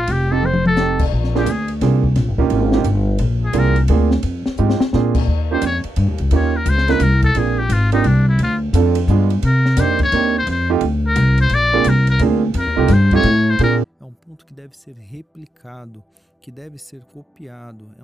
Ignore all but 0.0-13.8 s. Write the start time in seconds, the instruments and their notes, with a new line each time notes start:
Already playing: trumpet F4
0.00 muted trumpet F4
0.07 upright bass F1, trumpet G4, kick, ride
0.12 muted trumpet G4
0.31 grand piano A3 C4 D#4 G4, muted trumpet A4, trumpet A4
0.43 trumpet C5, muted trumpet C5, mid tom
0.54 mid tom
0.66 muted trumpet A4, trumpet A4, mid tom
0.76 grand piano A3 C4 D#4 G4, snare, hi-hat pedal
0.99 kick, crash
1.12 upright bass A#1, kick
1.24 snare
1.35 grand piano A#3 C4 D4 F4 G#4, muted trumpet G4, snare
1.46 upright bass D2, kick, hi-hat pedal, ride
1.50 muted trumpet G#4
1.68 ride
1.81 upright bass C2, grand piano A#3 C4 D4 F4 G#4, kick, snare, ride
2.04 kick
2.16 upright bass A#1, kick, snare, ride
2.28 upright bass G1
2.38 upright bass D#1, grand piano A#3 C#4 D#4 F4 G4, kick
2.50 upright bass G#1, kick, ride
2.72 grand piano A#3 C#4 D#4 F4 G4, snare
2.84 upright bass G1, kick, hi-hat pedal, ride
3.18 upright bass A#1, kick, ride
3.45 muted trumpet G#4
3.53 upright bass C2, grand piano A#3 C4 D4 F4 G#4, kick, hi-hat pedal, ride
3.59 muted trumpet A#4
3.76 ride
3.88 upright bass D2, grand piano A#3 C4 D4 F4 G#4, kick, ride
4.11 snare
4.23 upright bass F2, kick, ride
4.46 muted upright bass stroke, snare
4.57 upright bass G#2, grand piano G#3 C4 D#4 F4 G4, hi-hat pedal
4.70 snare
4.80 muted upright bass stroke, snare
4.93 upright bass A#2, grand piano A#3 C4 D4 F4 G#4, snare
5.15 kick, crash
5.27 upright bass D#2, kick
5.51 grand piano A#3 C#4 D#4 F4 G4, muted trumpet C5
5.62 upright bass F2, kick, hi-hat pedal, ride
5.66 muted trumpet C#5
5.84 muted upright bass stroke, ride
5.96 upright bass G2, kick, ride
6.08 upright bass D#2
6.18 upright bass C#2, ride
6.31 upright bass D#2, grand piano A#3 C#4 D#4 F4 G4, kick, ride
6.35 muted trumpet C#5
6.56 muted trumpet A#4
6.66 upright bass C#2, muted trumpet C5, kick, hi-hat pedal, ride
6.78 snare
6.88 grand piano A#3 C#4 D#4 F4 A#4, muted trumpet B4, snare, ride
7.00 upright bass C2, muted trumpet A#4, kick, hi-hat pedal, ride
7.22 muted trumpet A4, kick, ride
7.35 upright bass A#1, grand piano A#3 C4 D4 F4 G#4, muted trumpet G#4, kick, ride
7.59 muted trumpet G4
7.69 upright bass G#1, muted trumpet F4, kick, hi-hat pedal, ride
7.92 grand piano A#3 C4 D4 F4 G4, muted trumpet D#4, ride
8.04 upright bass C2, muted trumpet D4, kick, ride
8.28 muted trumpet E4
8.38 upright bass D2, kick, ride
8.43 muted trumpet F4
8.73 upright bass F2, grand piano A3 C4 D4 F4 A4, kick, hi-hat pedal, ride
8.95 ride
9.08 upright bass G2, grand piano G#3 B3 D4 F4 G#4, kick, hi-hat pedal
9.30 ride
9.43 upright bass C3, muted trumpet A#4, kick, ride
9.66 snare
9.77 upright bass F2, grand piano A#3 C4 D4 D#4 G4, muted trumpet C5, kick, snare, hi-hat pedal, ride
9.99 muted trumpet C#5, kick, ride
10.12 upright bass D#2, grand piano A#3 C4 D4 D#4 G4, kick, ride
10.38 muted trumpet C5
10.47 upright bass F2, kick, ride
10.51 muted trumpet C5
10.70 grand piano A3 C4 D#4 F4 G4
10.81 upright bass D2, kick, ride
11.07 muted trumpet A#4
11.16 upright bass C2, kick, hi-hat pedal, ride
11.38 muted trumpet C5, ride
11.49 upright bass A#1, kick, ride
11.54 muted trumpet D5
11.73 grand piano A#3 C4 D4 F4 G#4
11.84 upright bass C2, kick, hi-hat pedal, ride
11.89 muted trumpet A#4
12.07 muted trumpet A#4, ride
12.19 upright bass D2, grand piano A#3 C4 D4 F4 G#4, kick, ride
12.54 upright bass F2, kick, ride
12.59 muted trumpet A#4
12.66 upright bass D#2
12.76 upright bass C2, grand piano A3 C4 D#4 F4 G4
12.88 upright bass G2, kick, snare, hi-hat pedal, ride
12.93 muted trumpet C5
13.11 grand piano A3 C4 D#4 F4 G4, kick, ride
13.15 muted trumpet C#5
13.23 upright bass A2, kick, ride
13.50 muted trumpet C5
13.59 upright bass A#2, grand piano A#3 C4 D4 F4 G#4, kick, ride
13.63 muted trumpet A#4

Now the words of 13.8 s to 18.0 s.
É um ponto que deve ser replicado, que deve ser copiado, é